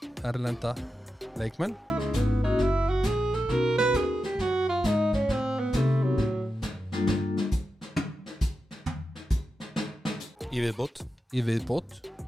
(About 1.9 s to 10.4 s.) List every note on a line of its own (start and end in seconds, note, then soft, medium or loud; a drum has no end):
1.90 2.13 C#2 medium
1.90 2.38 B3 medium
1.90 2.38 C#4 medium
1.90 2.38 D#4 medium
1.90 2.00 E4 loud
1.90 2.38 E4 medium
1.90 2.38 G#4 medium
1.99 2.18 G#3 medium
1.99 snare soft
2.13 2.58 G#1 medium
2.13 2.43 B3 medium
2.13 kick soft
2.13 snare medium
2.13 hi-hat pedal medium
2.44 2.58 A#3 medium
2.44 2.58 C#4 medium
2.44 2.63 D#4 medium
2.44 2.58 E4 medium
2.44 2.58 F#4 medium
2.44 2.58 G#4 medium
2.58 3.02 F#1 medium
2.58 2.91 E4 medium
2.58 brush sweep soft
2.58 kick soft
2.58 snare soft
2.89 3.07 F#4 medium
3.03 3.47 A#1 medium
3.03 3.36 G#4 medium
3.03 kick soft
3.03 snare medium
3.03 hi-hat pedal medium
3.33 3.53 A4 medium
3.33 snare soft
3.49 3.92 B1 medium
3.49 4.17 B3 medium
3.49 4.17 C#4 medium
3.49 4.18 D#4 medium
3.49 4.18 F#4 medium
3.49 4.18 A#4 medium
3.49 3.78 A#4 medium
3.49 brush sweep medium
3.49 kick soft
3.49 snare soft
3.78 3.98 B4 loud
3.78 snare medium
3.94 4.37 D#2 loud
3.94 4.24 G#4 medium
3.94 kick soft
3.94 snare medium
3.94 hi-hat pedal medium
4.23 4.42 G4 medium
4.23 snare soft
4.38 4.82 F#2 medium
4.38 4.68 F#4 medium
4.38 brush sweep medium
4.38 kick soft
4.38 snare medium
4.69 4.88 F4 medium
4.83 5.27 G#2 medium
4.83 5.13 D#4 medium
4.83 kick soft
4.83 snare medium
4.83 hi-hat pedal medium
5.13 5.33 C#4 medium
5.13 kick soft
5.13 snare soft
5.28 5.72 A2 medium
5.28 5.61 C4 loud
5.28 brush sweep medium
5.28 kick soft
5.28 snare medium
5.59 5.78 B3 medium
5.73 6.17 C3 medium
5.73 6.05 A3 medium
5.73 6.18 B3 medium
5.73 6.18 C4 medium
5.73 6.19 D#4 medium
5.73 6.19 G4 medium
5.73 6.19 A4 medium
5.73 kick soft
5.73 snare medium
5.73 hi-hat pedal medium
6.03 6.48 F#3 medium
6.18 6.61 A2 medium
6.18 brush sweep soft
6.18 kick soft
6.18 snare soft
6.62 7.06 F#2 medium
6.62 kick soft
6.62 snare medium
6.62 hi-hat pedal soft
6.92 7.37 G3 medium
6.92 7.37 A#3 medium
6.92 7.37 D4 medium
6.92 7.37 F4 medium
6.92 7.37 A4 medium
6.92 snare soft
7.07 7.36 G2 medium
7.07 snare loud
7.37 snare soft
7.51 kick medium
7.51 hi-hat pedal medium
7.81 snare soft
7.96 high tom loud
8.26 snare soft
8.41 kick medium
8.41 hi-hat pedal medium
8.71 snare soft
8.86 floor tom medium
9.15 snare soft
9.30 kick medium
9.30 hi-hat pedal medium
9.60 snare soft
9.76 snare loud
10.05 snare loud
10.20 hi-hat pedal medium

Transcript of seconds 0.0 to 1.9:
erlenda leikmenn